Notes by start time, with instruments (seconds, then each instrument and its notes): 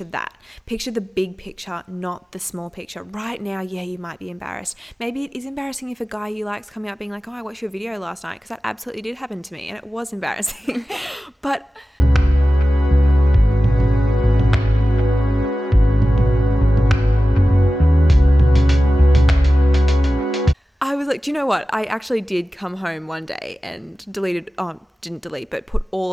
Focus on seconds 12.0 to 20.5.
Already playing: fingered electric bass C#2, analog synth pad G#3 C#4 F#4 B4
12.02 low conga
12.16 finger snap, kick
12.91 fingered electric bass C#2
13.34 fingered electric bass G#1, kick
13.64 low conga
13.80 low conga
14.23 fingered electric bass G#1
14.40 low conga
14.53 finger snap, kick
15.72 fingered electric bass G#1, kick
16.02 low conga
16.18 low conga
16.61 fingered electric bass G#1
16.77 low conga
16.91 finger snap, kick
17.36 fingered electric bass F#1
17.50 fingered electric bass F#1
17.80 fingered electric bass D#2
18.10 fingered electric bass C#2, kick, closed hi-hat
18.40 low conga
18.55 closed hi-hat, low conga
18.69 closed hi-hat
18.99 fingered electric bass C#2
19.15 closed hi-hat, low conga
19.29 finger snap, kick, closed hi-hat
19.45 closed hi-hat
19.74 closed hi-hat
19.88 closed hi-hat
20.04 closed hi-hat
20.34 closed hi-hat
20.47 fingered electric bass C#2, kick, closed hi-hat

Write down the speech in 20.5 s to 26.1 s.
I was like, do you know what? I actually did come home one day and deleted, oh, didn't delete, but put all